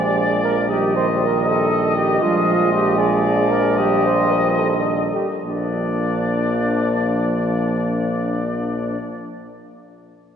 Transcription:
Already playing: A#1 F3 G#3 G#4 D5
0.44 A#4
0.69 D#3 G3 G4 D#5
0.95 C5
1.22 A#4
1.47 A4
1.97 G4
2.22 A#1 F3 G#3 F4
2.73 G4
2.98 G#4 D5
3.50 A#4
3.77 G3 G4 D#5
4.05 C5
4.31 A#4
4.59 D#3 A4
5.15 G4
5.44 A#1 F3 A#3 D4 D5

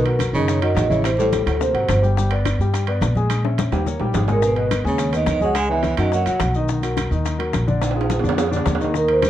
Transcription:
Already playing: B1 B2 B4
0.06 F#3 F#4 A#4, high conga, high timbale
0.19 high bongo, high conga, high timbale, maracas
0.33 F#2 C#3 D#3 D#4 C#5 D#5, high conga, maracas
0.48 high bongo, high conga, high timbale, maracas
0.62 D#3 F#3 F#4 A#4 D#5, high conga, high timbale
0.74 A1 D#3 D#5, high bongo, low bongo, high conga, high timbale, low timbale, maracas
0.90 C#3 E3 E4 C#5 E5, high conga, maracas
1.04 C3 C5, high bongo, high conga, high timbale, maracas
1.18 A2 G3 G4 A4, high bongo, high conga, maracas
1.32 high bongo, high conga, high timbale, maracas
1.46 D2 A2 F#3 F#4 F#5, high bongo, high conga, high timbale, maracas
1.59 C3 A#3 A#4 C5, high bongo, high conga, maracas
1.73 G#1 F#3 F#4 F#5, high conga, high timbale
1.88 G1, high bongo, low bongo, high conga, high timbale, maracas
2.02 G3 G4 G5, high bongo, high conga, maracas
2.17 G3 G4 G5, high bongo, high conga, maracas
2.31 B3 B4 D5, high conga, high timbale
2.45 high bongo, high conga, high timbale, maracas
2.59 G2 G3 G4 G5, high conga, maracas
2.73 high bongo, high conga, high timbale, maracas
2.87 B3 B4 D5, high conga, high timbale
3.01 A#1, high bongo, low bongo, high conga, high timbale, maracas
3.15 G#3 G#4 G#5, high conga, maracas
3.30 high bongo, high conga, high timbale, maracas
3.44 C#4 C#5 E5, high bongo, high conga
3.58 high bongo, high conga, high timbale, maracas
3.72 D#2 G3 G4 G5, low bongo, high conga, high timbale, maracas
3.86 A#3 A#4 C#5, low bongo, high conga, maracas
4.00 A#1 G3 G4 G5, high conga, high timbale
4.14 G#1 G#2 G#4, low bongo, high conga, low timbale, maracas
4.28 A#2 G#3 G#4 A#4 G#5, low bongo, high conga, low timbale, maracas
4.42 B2 G#3 G#4 B4 G#5, high bongo, high conga, maracas
4.56 B3 B4 D#5, high conga, high timbale
4.71 high bongo, high conga, high timbale, maracas
4.84 D#2 C#3 G#3 G#4 C#5 G#5, high conga, maracas
4.98 high bongo, high conga, high timbale, maracas
5.13 D#3 B3 B4 D#5, high conga, high timbale, maracas
5.27 C#2 D#3 D#5, high bongo, low bongo, high conga, high timbale, maracas
5.41 F#3 G#3 G#4 F#5 G#5, high conga, maracas
5.55 G#3 G#5, high bongo, high conga, high timbale, maracas
5.69 E3 B3 B4 C#5 E5, high bongo, high conga
5.83 high bongo, high conga, high timbale, maracas
5.97 F#2 D#3 F#3 F#4 D#5 F#5, high bongo, high conga, high timbale, maracas
6.12 F#3 A#3 A#4 C#5 F#5, high bongo, high conga, maracas
6.26 C#2 F#3 F#4 F#5, high conga, high timbale, maracas
6.40 B1, high bongo, low bongo, high conga, high timbale, maracas
6.54 D#3 D#4 D#5, high bongo, high conga, maracas
6.68 D#3 D#4 D#5, high bongo, high conga, maracas
6.82 F#3 F#4 A#4, high conga, high timbale, maracas
6.97 high bongo, high conga, high timbale, maracas
7.11 D#2 D#3 D#4 D#5, high conga, maracas
7.25 high bongo, high conga, high timbale, maracas
7.38 F#3 F#4 A#4, high conga, high timbale
7.53 A#1, high bongo, low bongo, high conga, high timbale, maracas
7.67 D3 D4 D5, high conga, maracas
7.82 high bongo, high timbale, maracas
7.91 high timbale
7.96 F3 F4 G#4, high bongo, high conga
8.01 high timbale
8.10 high bongo, high conga, high timbale, maracas
8.20 D3 D4, high bongo, low timbale
8.24 F2 D5, high conga, maracas
8.29 low timbale
8.37 F3 F4 G#4, high bongo, high conga, low timbale, maracas
8.47 low timbale
8.51 D3 D4 D5, high conga, maracas
8.56 low timbale
8.66 D#2, high bongo, low bongo, high conga, low timbale, maracas
8.75 low timbale
8.80 D#3 D#4 D#5, high bongo, high conga, maracas
8.84 low timbale
8.94 D#3 D#4 A#4 D#5, high bongo, high conga, maracas
9.08 C5, high conga, high timbale
9.22 G3 G4 A#4, high bongo, high conga, high timbale, maracas

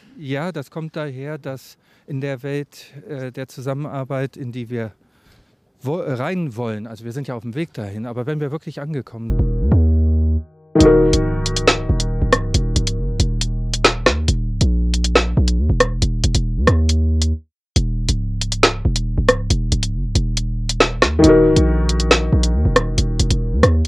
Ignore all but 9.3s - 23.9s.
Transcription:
Already playing: D#3 D#4 F#4 A#4
9.39 D#1
9.61 D#2
9.72 D#2
10.75 D#3 D#4
10.80 D#1 F#4, closed hi-hat
10.85 A#4
11.13 C#1, closed hi-hat
11.46 closed hi-hat
11.56 closed hi-hat
11.67 snare, closed hi-hat
11.89 D#1
12.00 closed hi-hat
12.22 C#1
12.33 cross-stick, closed hi-hat
12.54 D#1, closed hi-hat
12.76 C#1, closed hi-hat
12.87 closed hi-hat
12.98 F#1
13.09 C#1
13.20 D#1, closed hi-hat
13.41 closed hi-hat
13.74 closed hi-hat
13.85 snare, closed hi-hat
14.06 D#2, cross-stick, snare
14.28 D#1, closed hi-hat
14.50 C#1
14.61 A#1, closed hi-hat
14.94 closed hi-hat
15.04 closed hi-hat
15.15 snare, closed hi-hat
15.37 A#1
15.48 closed hi-hat
15.59 D#2
15.70 D#1
15.80 cross-stick, closed hi-hat
15.91 E1
16.02 D#1, closed hi-hat
16.24 D#1, closed hi-hat
16.35 D#1, closed hi-hat
16.57 D#2
16.67 D#2, cross-stick, closed hi-hat
16.89 closed hi-hat
17.22 closed hi-hat
17.76 D#1, closed hi-hat
18.09 C#1, closed hi-hat
18.41 closed hi-hat
18.52 closed hi-hat
18.63 snare, closed hi-hat
18.85 D#1
18.95 closed hi-hat
19.17 C#1
19.28 cross-stick, closed hi-hat
19.50 D#1, closed hi-hat
19.72 C#1, closed hi-hat
19.83 closed hi-hat
19.93 F#1
20.04 C#1
20.15 D#1, closed hi-hat
20.37 closed hi-hat
20.69 closed hi-hat
20.80 snare, closed hi-hat
21.02 D#2, cross-stick, snare
21.19 D#3 D#4
21.24 D#1 F#4, closed hi-hat
21.29 A#4
21.46 C#1
21.56 A#1, closed hi-hat
21.89 closed hi-hat
22.00 closed hi-hat
22.11 snare, closed hi-hat
22.33 A#1
22.43 closed hi-hat
22.54 D#2
22.65 D#1
22.76 cross-stick, closed hi-hat
22.87 E1
22.98 D#1, closed hi-hat
23.19 D#1, closed hi-hat
23.30 D#1, closed hi-hat
23.52 D#2
23.63 D#2, cross-stick, closed hi-hat
23.85 closed hi-hat

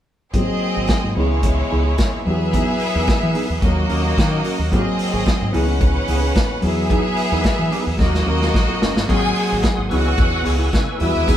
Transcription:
0.33 G#1 F#3 A#3 C4 D#4 F#4 G#4 D#5, kick, closed hi-hat
0.49 muted clean electric guitar stroke
0.61 muted clean electric guitar stroke
0.75 G#1 C4 F#4 G#4
0.87 muted fingered electric bass stroke, kick, snare, closed hi-hat
1.04 G#2, muted clean electric guitar stroke
1.16 C#2 E3 G#3 B3 C#4 D#4 E4 G#4 C#5
1.30 muted clean electric guitar stroke
1.43 muted clean electric guitar stroke, kick, closed hi-hat
1.58 muted clean electric guitar stroke
1.70 C#2 B3 E4 G#4
1.85 B3 E4 G#4
1.98 kick, snare, closed hi-hat
2.12 muted clean electric guitar stroke
2.25 E2 F#3 B3 E4 G4 G#4 E5
2.34 G#4
2.53 B3 D#4 G#4, kick, closed hi-hat
2.68 muted clean electric guitar stroke
2.79 muted clean electric guitar stroke, open hi-hat
2.95 E2 B3 D#4 A#4
3.07 muted fingered electric bass stroke, kick, snare, closed hi-hat
3.21 E3, muted clean electric guitar stroke
3.33 B3 D#4 G#4, open hi-hat
3.48 E2, muted clean electric guitar stroke
3.62 D#2 F#3 A#3 C#4 D#4 F#4 A#4 D#5, muted clean electric guitar stroke, kick, closed hi-hat
3.76 muted clean electric guitar stroke
3.89 D#2 C#4 F#4 A#4, open hi-hat
4.04 C#4 F#4 A#4
4.17 D#3, kick, snare, closed hi-hat
4.31 C#4 F#4 A#4
4.44 C#4 F#4 A#4, open hi-hat
4.59 D#2, muted clean electric guitar stroke
4.71 G#1 F#3 A#3 C4 D#4 F#4 G#4 D#5, kick, closed hi-hat
4.86 muted clean electric guitar stroke
4.99 muted clean electric guitar stroke, open hi-hat
5.12 G#1 C4 F#4 G#4
5.26 muted clean electric guitar stroke, kick, snare, closed hi-hat
5.41 G#2, muted clean electric guitar stroke
5.52 C#2 E3 B3 C#4 D#4 E4 G#4 B4 F#5, open hi-hat
5.68 muted clean electric guitar stroke
5.81 muted clean electric guitar stroke, kick, closed hi-hat
5.95 muted clean electric guitar stroke
6.08 C#2 B3 E4 G#4, open hi-hat
6.22 B3 E4 G#4
6.35 muted clean electric guitar stroke, kick, snare, closed hi-hat
6.49 muted clean electric guitar stroke
6.61 E2 F#3 B3 E4 G#4 E5, open hi-hat
6.77 muted clean electric guitar stroke
6.89 B3 D#4 G#4, kick, closed hi-hat
7.05 muted clean electric guitar stroke
7.17 muted clean electric guitar stroke, open hi-hat
7.32 E2 B3 D#4 A#4
7.44 kick, snare, closed hi-hat
7.59 E3, muted clean electric guitar stroke
7.71 B3 D#4 G#4, open hi-hat
7.86 E2, muted clean electric guitar stroke
7.98 D#2 F#3 A#3 C#4 D#4 F#4 D#5, muted clean electric guitar stroke, kick, snare
8.13 muted clean electric guitar stroke, snare
8.26 D#2 C#4 F#4 A#4
8.41 C#4 F#4 A#4, snare
8.53 A#1, muted clean electric guitar stroke, kick, snare
8.68 C#4 F#4 A#4
8.81 F#1 C#4 F#4 A#4, snare
8.96 G1, muted clean electric guitar stroke, snare
9.08 G#1 F#3 A#3 C4 D#4 F#4 G#4 F#5 G#5 C6 D#6, kick, crash
9.23 muted clean electric guitar stroke
9.35 muted clean electric guitar stroke, open hi-hat
9.51 G#1 C4 F#4 G#4
9.62 kick, snare, closed hi-hat
9.77 G#1, muted clean electric guitar stroke
9.89 C#2 E3 B3 C#4 D#4 E4 F#4 G#4 B4 F#5 G#5 C#6 E6, open hi-hat
9.94 F#4
10.00 G#4
10.05 muted clean electric guitar stroke
10.17 E2, muted clean electric guitar stroke, kick, closed hi-hat
10.31 muted clean electric guitar stroke
10.43 C#2 B3 E4 G#4, open hi-hat
10.58 B3 E4 G#4
10.72 C#3, muted clean electric guitar stroke, kick, snare, closed hi-hat
10.87 muted clean electric guitar stroke
10.98 E2 E3 G3 B3 E4 F#4 E5 D#6, open hi-hat
11.06 G#3
11.14 D#2, muted clean electric guitar stroke
11.26 E2 B3 D#4 G#4, kick, closed hi-hat

